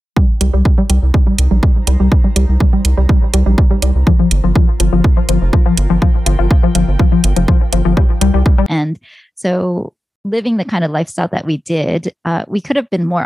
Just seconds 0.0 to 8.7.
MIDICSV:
0, 0, Header, 1, 5, 480
1, 0, Start_track
1, 0, Tempo, 487805
1, 162, Time_signature, 4, 2, 24, 8
1, 8524, End_track
2, 0, Start_track
2, 0, Title_t, "Analog synth pad"
2, 0, Program_c, 0, 89
2, 162, Note_on_c, 0, 63, 83
2, 743, Note_on_c, 0, 82, 73
2, 831, Note_on_c, 0, 72, 77
2, 4002, Note_off_c, 0, 63, 0
2, 4003, Note_on_c, 0, 65, 85
2, 4523, Note_on_c, 0, 70, 75
2, 5296, Note_on_c, 0, 79, 86
2, 5541, Note_off_c, 0, 72, 0
2, 5541, Note_off_c, 0, 82, 0
2, 7842, Note_on_c, 0, 63, 82
2, 7980, Note_on_c, 0, 72, 69
2, 8524, Note_off_c, 0, 63, 0
2, 8524, Note_off_c, 0, 65, 0
2, 8524, Note_off_c, 0, 70, 0
2, 8524, Note_off_c, 0, 72, 0
2, 8524, Note_off_c, 0, 79, 0
2, 8524, End_track
3, 0, Start_track
3, 0, Title_t, "Synth arpeggio sound"
3, 0, Program_c, 1, 84
3, 162, Note_on_c, 1, 55, 82
3, 244, Note_off_c, 1, 55, 0
3, 402, Note_on_c, 1, 55, 74
3, 451, Note_off_c, 1, 55, 0
3, 526, Note_on_c, 1, 55, 78
3, 602, Note_off_c, 1, 55, 0
3, 766, Note_on_c, 1, 55, 75
3, 812, Note_off_c, 1, 55, 0
3, 882, Note_on_c, 1, 55, 72
3, 964, Note_off_c, 1, 55, 0
3, 1122, Note_on_c, 1, 55, 77
3, 1171, Note_off_c, 1, 55, 0
3, 1246, Note_on_c, 1, 55, 76
3, 1322, Note_off_c, 1, 55, 0
3, 1486, Note_on_c, 1, 55, 76
3, 1532, Note_off_c, 1, 55, 0
3, 1603, Note_on_c, 1, 55, 78
3, 1684, Note_off_c, 1, 55, 0
3, 1842, Note_on_c, 1, 55, 76
3, 1891, Note_off_c, 1, 55, 0
3, 1967, Note_on_c, 1, 55, 75
3, 2043, Note_off_c, 1, 55, 0
3, 2207, Note_on_c, 1, 55, 70
3, 2252, Note_off_c, 1, 55, 0
3, 2322, Note_on_c, 1, 55, 77
3, 2404, Note_off_c, 1, 55, 0
3, 2562, Note_on_c, 1, 55, 81
3, 2611, Note_off_c, 1, 55, 0
3, 2686, Note_on_c, 1, 55, 75
3, 2762, Note_off_c, 1, 55, 0
3, 2927, Note_on_c, 1, 55, 76
3, 2972, Note_off_c, 1, 55, 0
3, 3043, Note_on_c, 1, 55, 80
3, 3124, Note_off_c, 1, 55, 0
3, 3282, Note_on_c, 1, 55, 74
3, 3331, Note_off_c, 1, 55, 0
3, 3407, Note_on_c, 1, 55, 76
3, 3483, Note_off_c, 1, 55, 0
3, 3647, Note_on_c, 1, 55, 73
3, 3692, Note_off_c, 1, 55, 0
3, 3762, Note_on_c, 1, 55, 77
3, 3844, Note_off_c, 1, 55, 0
3, 4002, Note_on_c, 1, 53, 82
3, 4051, Note_off_c, 1, 53, 0
3, 4126, Note_on_c, 1, 53, 70
3, 4203, Note_off_c, 1, 53, 0
3, 4366, Note_on_c, 1, 53, 78
3, 4412, Note_off_c, 1, 53, 0
3, 4482, Note_on_c, 1, 53, 81
3, 4564, Note_off_c, 1, 53, 0
3, 4722, Note_on_c, 1, 53, 73
3, 4771, Note_off_c, 1, 53, 0
3, 4847, Note_on_c, 1, 53, 76
3, 4923, Note_off_c, 1, 53, 0
3, 5086, Note_on_c, 1, 53, 77
3, 5132, Note_off_c, 1, 53, 0
3, 5202, Note_on_c, 1, 53, 73
3, 5284, Note_off_c, 1, 53, 0
3, 5442, Note_on_c, 1, 53, 82
3, 5491, Note_off_c, 1, 53, 0
3, 5566, Note_on_c, 1, 53, 76
3, 5643, Note_off_c, 1, 53, 0
3, 5806, Note_on_c, 1, 53, 74
3, 5852, Note_off_c, 1, 53, 0
3, 5922, Note_on_c, 1, 53, 81
3, 6004, Note_off_c, 1, 53, 0
3, 6162, Note_on_c, 1, 53, 77
3, 6211, Note_off_c, 1, 53, 0
3, 6286, Note_on_c, 1, 53, 77
3, 6362, Note_off_c, 1, 53, 0
3, 6526, Note_on_c, 1, 53, 75
3, 6572, Note_off_c, 1, 53, 0
3, 6642, Note_on_c, 1, 53, 73
3, 6724, Note_off_c, 1, 53, 0
3, 6882, Note_on_c, 1, 53, 79
3, 6931, Note_off_c, 1, 53, 0
3, 7006, Note_on_c, 1, 53, 75
3, 7082, Note_off_c, 1, 53, 0
3, 7246, Note_on_c, 1, 53, 76
3, 7292, Note_off_c, 1, 53, 0
3, 7361, Note_on_c, 1, 53, 81
3, 7443, Note_off_c, 1, 53, 0
3, 7602, Note_on_c, 1, 53, 75
3, 7651, Note_off_c, 1, 53, 0
3, 7726, Note_on_c, 1, 53, 74
3, 7802, Note_off_c, 1, 53, 0
3, 7842, Note_on_c, 1, 55, 83
3, 7891, Note_off_c, 1, 55, 0
3, 8081, Note_on_c, 1, 55, 75
3, 8163, Note_off_c, 1, 55, 0
3, 8205, Note_on_c, 1, 55, 74
3, 8252, Note_off_c, 1, 55, 0
3, 8446, Note_on_c, 1, 55, 74
3, 8522, Note_off_c, 1, 55, 0
3, 8524, End_track
4, 0, Start_track
4, 0, Title_t, "Analog synth bass"
4, 0, Program_c, 2, 38
4, 403, Note_on_c, 2, 36, 90
4, 494, Note_off_c, 2, 36, 0
4, 527, Note_on_c, 2, 36, 76
4, 612, Note_off_c, 2, 36, 0
4, 882, Note_on_c, 2, 36, 94
4, 974, Note_off_c, 2, 36, 0
4, 1008, Note_on_c, 2, 36, 78
4, 1092, Note_off_c, 2, 36, 0
4, 1362, Note_on_c, 2, 36, 90
4, 1454, Note_off_c, 2, 36, 0
4, 1487, Note_on_c, 2, 34, 78
4, 1572, Note_off_c, 2, 34, 0
4, 1842, Note_on_c, 2, 36, 94
4, 1934, Note_off_c, 2, 36, 0
4, 1966, Note_on_c, 2, 36, 76
4, 2052, Note_off_c, 2, 36, 0
4, 2322, Note_on_c, 2, 36, 95
4, 2414, Note_off_c, 2, 36, 0
4, 2447, Note_on_c, 2, 36, 78
4, 2532, Note_off_c, 2, 36, 0
4, 2802, Note_on_c, 2, 36, 93
4, 2894, Note_off_c, 2, 36, 0
4, 2927, Note_on_c, 2, 36, 78
4, 3012, Note_off_c, 2, 36, 0
4, 3282, Note_on_c, 2, 36, 88
4, 3374, Note_off_c, 2, 36, 0
4, 3406, Note_on_c, 2, 34, 79
4, 3492, Note_off_c, 2, 34, 0
4, 3762, Note_on_c, 2, 36, 92
4, 3854, Note_off_c, 2, 36, 0
4, 3887, Note_on_c, 2, 36, 73
4, 3972, Note_off_c, 2, 36, 0
4, 4242, Note_on_c, 2, 31, 92
4, 4333, Note_off_c, 2, 31, 0
4, 4366, Note_on_c, 2, 31, 79
4, 4452, Note_off_c, 2, 31, 0
4, 4722, Note_on_c, 2, 31, 93
4, 4814, Note_off_c, 2, 31, 0
4, 4846, Note_on_c, 2, 31, 77
4, 4932, Note_off_c, 2, 31, 0
4, 5202, Note_on_c, 2, 31, 90
4, 5293, Note_off_c, 2, 31, 0
4, 5326, Note_on_c, 2, 29, 79
4, 5412, Note_off_c, 2, 29, 0
4, 5681, Note_on_c, 2, 31, 95
4, 5773, Note_off_c, 2, 31, 0
4, 5806, Note_on_c, 2, 31, 78
4, 5892, Note_off_c, 2, 31, 0
4, 6162, Note_on_c, 2, 31, 97
4, 6254, Note_off_c, 2, 31, 0
4, 6286, Note_on_c, 2, 31, 78
4, 6372, Note_off_c, 2, 31, 0
4, 6642, Note_on_c, 2, 31, 94
4, 6734, Note_off_c, 2, 31, 0
4, 6766, Note_on_c, 2, 31, 77
4, 6852, Note_off_c, 2, 31, 0
4, 7122, Note_on_c, 2, 31, 92
4, 7213, Note_off_c, 2, 31, 0
4, 7246, Note_on_c, 2, 29, 80
4, 7332, Note_off_c, 2, 29, 0
4, 7602, Note_on_c, 2, 31, 92
4, 7694, Note_off_c, 2, 31, 0
4, 7727, Note_on_c, 2, 31, 76
4, 7812, Note_off_c, 2, 31, 0
4, 8082, Note_on_c, 2, 36, 93
4, 8173, Note_off_c, 2, 36, 0
4, 8207, Note_on_c, 2, 36, 76
4, 8292, Note_off_c, 2, 36, 0
4, 8524, End_track
5, 0, Start_track
5, 0, Title_t, "Drums"
5, 162, Note_on_c, 9, 36, 111
5, 260, Note_off_c, 9, 36, 0
5, 402, Note_on_c, 9, 42, 97
5, 500, Note_off_c, 9, 42, 0
5, 642, Note_on_c, 9, 36, 113
5, 741, Note_off_c, 9, 36, 0
5, 882, Note_on_c, 9, 42, 99
5, 980, Note_off_c, 9, 42, 0
5, 1122, Note_on_c, 9, 36, 115
5, 1221, Note_off_c, 9, 36, 0
5, 1362, Note_on_c, 9, 42, 101
5, 1460, Note_off_c, 9, 42, 0
5, 1602, Note_on_c, 9, 36, 112
5, 1701, Note_off_c, 9, 36, 0
5, 1842, Note_on_c, 9, 42, 101
5, 1940, Note_off_c, 9, 42, 0
5, 2082, Note_on_c, 9, 36, 114
5, 2181, Note_off_c, 9, 36, 0
5, 2323, Note_on_c, 9, 42, 103
5, 2421, Note_off_c, 9, 42, 0
5, 2562, Note_on_c, 9, 36, 118
5, 2661, Note_off_c, 9, 36, 0
5, 2802, Note_on_c, 9, 42, 104
5, 2901, Note_off_c, 9, 42, 0
5, 3042, Note_on_c, 9, 36, 114
5, 3141, Note_off_c, 9, 36, 0
5, 3282, Note_on_c, 9, 42, 103
5, 3380, Note_off_c, 9, 42, 0
5, 3522, Note_on_c, 9, 36, 117
5, 3621, Note_off_c, 9, 36, 0
5, 3762, Note_on_c, 9, 42, 104
5, 3860, Note_off_c, 9, 42, 0
5, 4002, Note_on_c, 9, 36, 120
5, 4101, Note_off_c, 9, 36, 0
5, 4242, Note_on_c, 9, 42, 101
5, 4341, Note_off_c, 9, 42, 0
5, 4482, Note_on_c, 9, 36, 120
5, 4581, Note_off_c, 9, 36, 0
5, 4723, Note_on_c, 9, 42, 107
5, 4821, Note_off_c, 9, 42, 0
5, 4962, Note_on_c, 9, 36, 117
5, 5061, Note_off_c, 9, 36, 0
5, 5202, Note_on_c, 9, 42, 102
5, 5301, Note_off_c, 9, 42, 0
5, 5442, Note_on_c, 9, 36, 121
5, 5541, Note_off_c, 9, 36, 0
5, 5682, Note_on_c, 9, 42, 106
5, 5781, Note_off_c, 9, 42, 0
5, 5922, Note_on_c, 9, 36, 111
5, 6021, Note_off_c, 9, 36, 0
5, 6162, Note_on_c, 9, 42, 106
5, 6261, Note_off_c, 9, 42, 0
5, 6402, Note_on_c, 9, 36, 123
5, 6500, Note_off_c, 9, 36, 0
5, 6642, Note_on_c, 9, 42, 104
5, 6741, Note_off_c, 9, 42, 0
5, 6882, Note_on_c, 9, 36, 116
5, 6981, Note_off_c, 9, 36, 0
5, 7122, Note_on_c, 9, 42, 104
5, 7221, Note_off_c, 9, 42, 0
5, 7246, Note_on_c, 9, 42, 61
5, 7345, Note_off_c, 9, 42, 0
5, 7362, Note_on_c, 9, 36, 118
5, 7461, Note_off_c, 9, 36, 0
5, 7602, Note_on_c, 9, 42, 104
5, 7700, Note_off_c, 9, 42, 0
5, 7842, Note_on_c, 9, 36, 113
5, 7941, Note_off_c, 9, 36, 0
5, 8082, Note_on_c, 9, 42, 101
5, 8180, Note_off_c, 9, 42, 0
5, 8322, Note_on_c, 9, 36, 117
5, 8421, Note_off_c, 9, 36, 0
5, 8524, End_track
0, 0, End_of_file